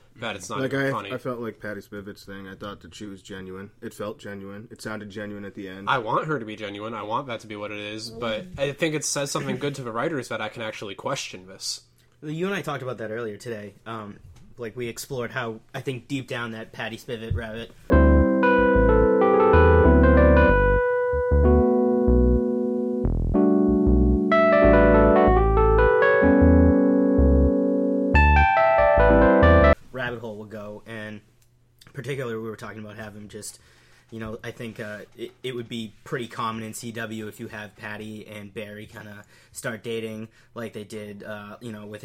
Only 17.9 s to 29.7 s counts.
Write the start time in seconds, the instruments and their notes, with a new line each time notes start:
17.91 analog synth bass D2, tine electric piano G3 C4 E4 C5
18.43 tine electric piano B4
18.57 analog synth bass A1
18.75 analog synth bass A1
18.89 tine electric piano A4
19.21 tine electric piano G4
19.34 tine electric piano G#4
19.40 tine electric piano A4
19.53 analog synth bass E2, tine electric piano B4
19.84 analog synth bass D2, tine electric piano F#3 B3 C4 E4
20.03 tine electric piano C5
20.17 tine electric piano D5
20.37 tine electric piano B4
20.48 analog synth bass G1
21.12 analog synth bass D2
21.31 analog synth bass D2
21.43 tine electric piano A3 B3 F#4
22.07 analog synth bass B1
23.04 analog synth bass E1
23.34 tine electric piano G3 A3 D4 F#4
23.68 analog synth bass B1
23.86 analog synth bass B1
24.32 tine electric piano E5
24.52 tine electric piano D5
24.62 analog synth bass A1, tine electric piano G3 A3 D4 F#4
24.73 tine electric piano B4
24.94 tine electric piano A4
25.16 tine electric piano F#4
25.27 analog synth bass A1
25.36 tine electric piano G4
25.57 tine electric piano A4
25.78 tine electric piano B4
26.02 tine electric piano C#5
26.21 analog synth bass E2, tine electric piano G3 B3 C#4
26.41 analog synth bass E2
27.18 analog synth bass C#2
28.14 analog synth bass D2, tine electric piano A5
28.36 tine electric piano G5
28.57 tine electric piano E5
28.78 analog synth bass A1, tine electric piano D5
28.97 analog synth bass A1, tine electric piano B4
29.09 tine electric piano G3 C4 E4
29.22 tine electric piano C5
29.42 analog synth bass E2, tine electric piano D5
29.61 analog synth bass D2, tine electric piano E5